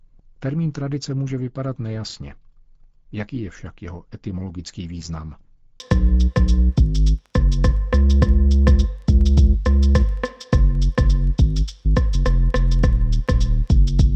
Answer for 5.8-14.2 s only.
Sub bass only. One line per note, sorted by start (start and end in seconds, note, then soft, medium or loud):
5.91 6.27 B1 loud
6.37 6.69 B1 medium
6.78 7.13 G#1 loud
7.36 7.71 F#1 medium
7.93 8.83 C#2 loud
9.08 9.53 C#2 medium
9.66 10.02 C#2 medium
10.53 10.88 F#1 loud
10.98 11.30 F#1 loud
11.39 11.62 G#1 medium
11.85 11.94 G#1 medium
12.14 12.23 F#1 medium
12.26 12.48 F1 loud
12.55 12.85 F1 medium
12.84 13.19 D#1 loud
13.29 13.61 D#1 loud
13.70 14.15 F#1 medium